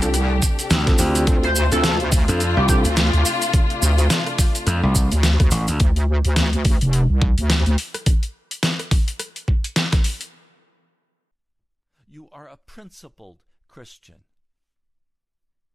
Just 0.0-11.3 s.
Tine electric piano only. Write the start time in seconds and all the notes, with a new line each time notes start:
0.02 C4 D4 F4 A4
0.87 C4 D4 F4 A4
0.99 C4 D4 F4 G4
1.27 C4 D4 F4 A4
1.72 C4 D4 F4 A4
2.28 C4 D4 F4 A4
2.69 C4 D4 F4 A4